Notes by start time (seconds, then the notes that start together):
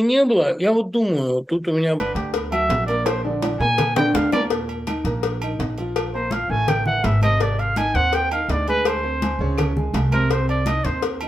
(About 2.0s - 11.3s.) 2.00 D3 D4 B4 D5
2.15 D2 G4, cowbell, high conga
2.34 B3 B4 B5, cowbell, high conga, low agogo
2.52 F#3 F#4 E5 F#5, high conga, low agogo, claves
2.69 A#1, cowbell, high conga, low timbale
2.86 A#3 A#4 D5 A#5, high conga, low agogo
3.06 C5, cowbell, high conga, high timbale, low agogo, claves
3.24 D3 D4 G#4 D5, high conga
3.42 cowbell, high conga, high timbale, low agogo
3.60 A#2 A#3 A#4 G#5 A#5, low timbale
3.78 cowbell, high conga, low conga, low timbale, low agogo, claves
3.96 D3 D4 D5 G5, high bongo, high conga, low conga, low timbale
4.14 D#2 F5, cowbell, high bongo, high conga, low timbale, low agogo
4.32 A#3 A#4 D5 A#5, low bongo, high conga, low timbale, low agogo, claves
4.50 A#2 A#3 A#4, cowbell, high conga, low agogo
4.69 high conga, low agogo
4.87 D#3 D#4 D#5, cowbell, high conga, low timbale, low agogo, claves
5.04 A#1 A#3 A#4 A#5, cowbell, high conga
5.23 cowbell, high conga, low agogo
5.42 D#3 D#4 D#5, high conga, low agogo, claves
5.59 A#1, cowbell, high conga, low timbale
5.78 F3 F4 F5, high conga, low agogo
5.96 cowbell, high conga, low agogo, claves
6.14 A#3 A#4 C5 A#5, high conga
6.31 F3 F4 F5, cowbell, high conga, low timbale, low agogo
6.50 A1 A2 A3 A4 G#5
6.68 G5, cowbell, high conga, low conga, low agogo, claves
6.86 E3 E4 E5 F#5, high conga, low conga
7.04 G#1 E5, cowbell, high conga, low timbale, low agogo
7.22 C3 C4 C5 D#5, high conga, low agogo, claves
7.40 C3 C4 C5 D5, cowbell, high conga, low agogo
7.58 F5, high conga, low agogo
7.76 D#3 D#4 D#5 G#5, cowbell, high conga, low timbale, low agogo, claves
7.94 D#2 C4 C5 F#5 C6, cowbell, high conga
8.13 G5, cowbell, high conga, low agogo
8.31 D#3 D#4 D#5 F5, high conga, low agogo, claves
8.49 D2 D5, cowbell, high conga, low timbale
8.67 G#3 G#4 B4 G#5, high conga, low agogo
8.85 C5, cowbell, high conga, low agogo, claves
9.04 C4 C5 C6, high conga
9.22 G#3 G#4 G#5, cowbell, high conga, low timbale, low agogo
9.39 C#2 C#3 C#4 C#5
9.58 cowbell, high conga, low conga, low agogo, claves
9.77 G#3 G#4 G#5, high conga, low conga
9.93 C2, cowbell, high conga, low timbale, low agogo
10.12 C3 C4 A#4 C5, high conga, low agogo, claves
10.30 C3 C4 C5, cowbell, high conga, low agogo
10.48 D5, high conga, low agogo
10.66 D#3 D#4 D#5, cowbell, high conga, low timbale, low agogo, claves
10.84 D#2 C4 C5 C6, cowbell, high conga
11.02 cowbell, high conga, low agogo
11.21 D#3 D#4 D#5, high conga, low agogo, claves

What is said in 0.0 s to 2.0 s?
не было, я вот думаю, тут у меня